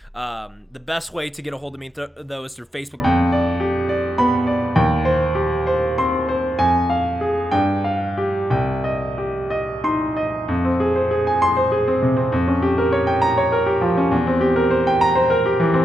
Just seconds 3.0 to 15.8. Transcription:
3.04 F2 G5
3.32 D5
3.60 G4
3.89 D5
4.18 B3 B5
4.47 D5
4.76 D#2 G5
5.05 C5
5.35 G4
5.67 C5
5.98 C4 C6
6.29 C5
6.58 F2 G#5
6.90 F5
7.21 G#4
7.51 G2 G5
7.84 F5
8.18 G4
8.50 C2 G5
8.84 D#5
9.18 G4
9.50 D#5
9.84 D#4 C6
10.17 D#5
10.48 F2
10.65 C4
10.80 G#4
10.96 C5
11.11 G#4
11.27 G#5
11.42 C6
11.57 C5
11.72 G#4
11.88 C4
12.02 C3
12.17 C4
12.32 F2
12.48 C#4
12.62 G4
12.78 A#4
12.93 C#5
13.07 G5
13.22 A#5
13.38 C#5
13.52 A#4
13.66 G4
13.81 F3
13.97 C#4
14.11 E2
14.27 C4
14.41 G4
14.56 A#4
14.71 C5
14.87 G5
15.01 A#5
15.15 C5
15.30 A#4
15.46 G4
15.60 E3
15.74 C4

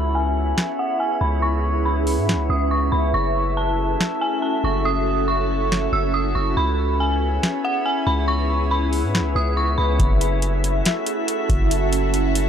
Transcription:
Already playing: C#2 B3 C#4 E4 G#4 B4 C#5 E5 B5
0.15 G#5
0.58 snare
0.79 F#5
1.00 G#5
1.21 C#2 B5
1.42 C#6
1.85 B5
2.07 open hi-hat
2.17 G#2
2.29 snare
2.33 C#2
2.50 C#2 D#6
2.71 C#6
2.92 C#2 B5
3.14 F#1 A3 C#4 F#4 A4 E5 C#6
3.57 A5
4.01 snare
4.21 G#5
4.42 A5
4.64 F#1 C#6
4.85 D#6
5.28 C#6
5.72 snare
5.92 F#1 E6
6.14 D#6
6.35 F#1 C#6
6.57 C#2 B3 E4 G#4 B4 C#5 E5 B5
7.00 G#5
7.43 snare
7.65 F#5
7.86 G#5
8.07 C#2 B5
8.28 C#6
8.71 B5
8.93 open hi-hat
9.03 G#2
9.15 snare
9.19 C#2
9.35 C#2 D#6
9.57 C#6
9.78 C#2 B5
10.00 F#1 A3 C#4 E4 F#4 A4 E5, kick, closed hi-hat
10.21 closed hi-hat
10.42 closed hi-hat
10.64 closed hi-hat
10.85 snare, closed hi-hat
11.06 closed hi-hat
11.28 closed hi-hat
11.50 F#1, kick, closed hi-hat
11.71 closed hi-hat
11.93 closed hi-hat
12.14 closed hi-hat
12.35 closed hi-hat

